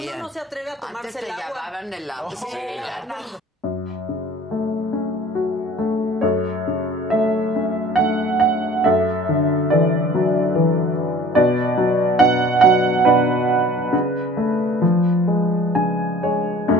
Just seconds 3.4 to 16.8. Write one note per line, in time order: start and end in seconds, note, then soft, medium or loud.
3.64 6.19 F#2 soft
4.09 5.75 C#3 soft
4.51 5.77 A3 soft
4.93 6.19 C#4 soft
5.35 6.20 F#4 soft
5.78 6.21 A3 soft
6.21 8.81 F#2 soft
6.21 7.51 A4 soft
6.21 7.07 C#5 soft
6.67 8.37 C#3 soft
7.10 7.97 A3 soft
7.10 8.00 E5 medium
7.56 8.82 C#4 soft
7.96 8.83 A3 soft
7.96 8.38 F#5 medium
8.40 8.81 F#5 medium
8.84 11.32 F#2 soft
8.84 9.70 A4 soft
8.84 9.73 E5 medium
9.29 10.91 D3 soft
9.70 10.54 E3 soft
9.70 10.91 A4 soft
9.70 10.91 D5 medium
10.15 11.33 F#3 soft
10.55 11.34 E3 soft
11.35 12.19 B2 medium
11.35 12.59 F#4 medium
11.35 12.22 D5 medium
11.78 12.62 F#3 soft
12.19 13.05 B2 soft
12.19 12.60 F#5 medium
12.61 13.90 F#3 soft
12.61 13.02 F#5 medium
13.05 13.91 B2 soft
13.05 15.72 D4 soft
13.05 15.72 B4 medium
13.93 14.80 C#3 medium
14.37 14.81 A3 soft
14.82 16.65 F3 soft
15.27 16.22 G#3 soft
15.75 16.66 C#3 soft
15.75 16.20 G#5 soft
16.23 16.68 G#3 soft
16.23 16.66 C#5 soft
16.68 16.79 F#2 soft
16.68 16.79 A3 soft
16.68 16.79 C#4 soft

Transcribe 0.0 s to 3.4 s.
ya uno no se atreve a tomarse Antes te el agua. el agua. Sí, Sí, ya no.